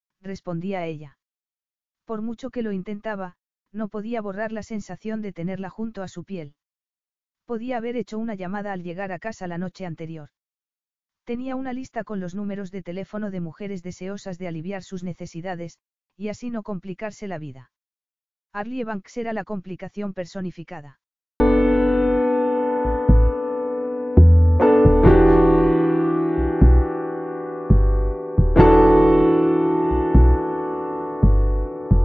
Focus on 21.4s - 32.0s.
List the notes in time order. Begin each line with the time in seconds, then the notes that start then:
Already playing: F#1 B3 D4 A4
22.85 A1
23.09 A1
24.17 E2
24.60 B3 D4 A4
24.85 D#1
25.03 E1 E3 D4 F#4
25.07 G4
26.38 B1
26.62 B1
27.70 G1
28.38 D#1
28.56 E1 E3 D4 F#4 A4
29.91 B1
30.15 B1
31.23 G1
31.91 F1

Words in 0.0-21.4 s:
respondía a ella. Por mucho que lo intentaba, no podía borrar la sensación de tenerla junto a su piel. Podía haber hecho una llamada al llegar a casa la noche anterior. Tenía una lista con los números de teléfono de mujeres deseosas de aliviar sus necesidades, y así no complicarse la vida. Arlie Banks era la complicación personificada.